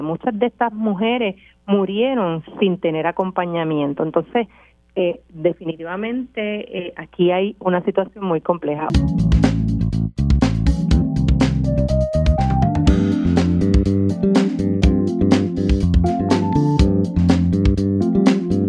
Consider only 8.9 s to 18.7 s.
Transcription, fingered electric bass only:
8.95 D2
9.07 muted fingered electric bass stroke
9.18 A1
9.81 A1
9.93 A1
10.18 C#2
10.42 A1
10.81 muted fingered electric bass stroke
10.91 F2
11.05 muted fingered electric bass stroke
11.16 C2
11.78 C2
11.90 C2
12.15 D#2
12.39 C2
12.76 muted fingered electric bass stroke
12.87 G2
13.25 F2
13.61 G2
13.86 G2
14.23 G3
14.59 G2
14.84 G2
15.21 G2
15.57 G2
15.83 F2
16.20 G2
16.55 D3
16.80 G2
17.16 F2
17.53 G2
17.77 G2
18.15 G3
18.50 G2

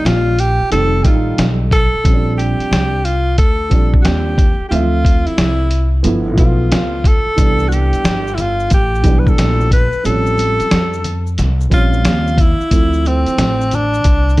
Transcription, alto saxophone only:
0.06 F4
0.40 G4
0.72 A4
1.03 F4 G4
1.73 A4
2.34 G4 A4
3.05 F4
3.39 A4
4.02 F#4 G4
4.69 F4 G4
5.27 E4
6.39 F4
7.07 A4
7.69 F#4
7.73 G4
8.35 E4
8.41 F4
8.74 G4
9.19 B4
9.29 A4
9.73 B4
10.06 A4
11.74 F4
12.41 E4
13.08 C4
13.75 D4

